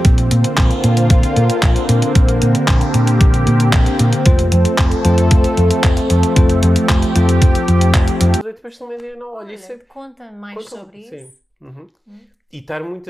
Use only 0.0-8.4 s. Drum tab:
HH |xxxxxxxxxxxxxxxx|xxxxxxxxxxxxxxxx|xxxxxxxxxxxxxxxx|xxxxxxxxxxxxxxxx|
CP |----x-------x---|----x-------x---|----x-------x---|----x-------x---|
BD |o---o---o---o---|o---o---o---o---|o---o---o---o---|o---o---o---o---|